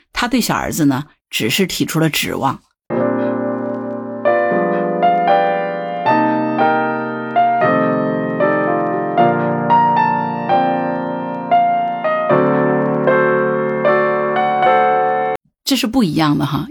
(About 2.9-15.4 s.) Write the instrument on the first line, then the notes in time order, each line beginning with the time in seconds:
grand piano
2.90 A#2 G3
2.96 C4
3.00 D4
4.25 F4 B4 D5
4.51 G2 F3 G#3 B3
5.02 F5
5.27 B4 D5 G5
6.05 C3 G3 A#3 D#5 A5
6.10 D#4
6.58 A#4 D#5 G5
7.36 F5
7.61 F2 C3 D#3 G3 G4 A4 D#5
7.65 A3 C4
8.40 D#4 G4 A4 D5
8.67 F4
8.92 G4
9.17 A#2 D3 F3 A#3 A#4 D5 F5
9.70 A#5
9.96 A5
10.48 F3 C4 D5 G5
11.51 F5
12.04 D#5
12.30 D2 D3 F#3 C4 F#4 A4 D5
13.07 F#4 A4 C5
13.85 F#4 A4 D5
14.36 F#5
14.62 A4 C5 F#5